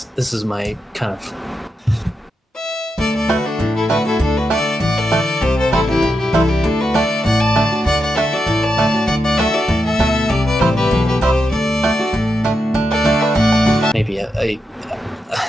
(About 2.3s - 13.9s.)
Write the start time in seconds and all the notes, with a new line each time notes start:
2.55 E5
2.98 D2 D3 A4 D5
3.15 A4 D5
3.28 D3 A3 D4 F#4 B4
3.46 D4 A4
3.59 A1 A2
3.76 E4 A4
3.89 D3 A3 D4 F#4 B4
4.05 D4 E4 F#4 A4
4.19 D2 D3 D4 A4
4.37 F#4 B4
4.50 D3 A3 D4 F#4 A4 D5
4.80 A1 E3 D5 F#5
4.97 A4 D5
5.11 D3 A3 D4
5.41 C2 C3 G4 C5
5.58 A4 C5
5.72 A1 E3 G3 C4 E4 A4
5.89 C4 E4 G4
6.02 B1 G2
6.19 E4 G4
6.33 C2 E3 G3 C4 E4 A4
6.49 E4 G4
6.64 D2 D3 D4 A4
6.81 F#4 B4
6.94 D3 A3 D4 F#4 A4 D5
7.25 A1 A2 D5 F#5
7.40 D5 A5
7.55 D3 A3 D4 F#4
7.72 D4 F#4
7.85 D2 D3 D5 F#5
8.02 D5 F#5
8.15 D3 A3 D4 F#4 A4 E5
8.32 D4 F#4 A4 D5
8.46 A1 A2
8.63 D5 A5
8.77 D3 A3 D4 F#4
8.93 D4 F#4
9.07 D2 D3 D5 F#5
9.24 D5 F#5
9.38 D3 A3 D4 F#4 A4 E5
9.54 D4 F#4 A4 D5
9.68 E2 A2
9.84 A4 E5
9.99 D2 B2 A3 D4
10.29 C2 C3 G4 D5
10.46 B4 D5
10.59 A1 E3 G3 C4 E4 G4 C5
10.76 G4 B4
10.91 B1 B2
11.06 G4 B4
11.21 C2 C3 G3 C4 E4 G4 C5
11.51 D2 D3 A4 D5
11.83 D3 A3 D4 F#4
11.99 D4 F#4
12.13 A1 A2
12.44 D3 A3 D4 F#4
12.74 D2 D3 D4
12.91 D4 A4 D5
13.04 D3 A3 D4 F#4
13.21 D4 B4 E5
13.34 A1 A2 D4 D5 F#5
13.52 D4
13.65 D3 A3 D4 F#4
13.82 D4 E5 A5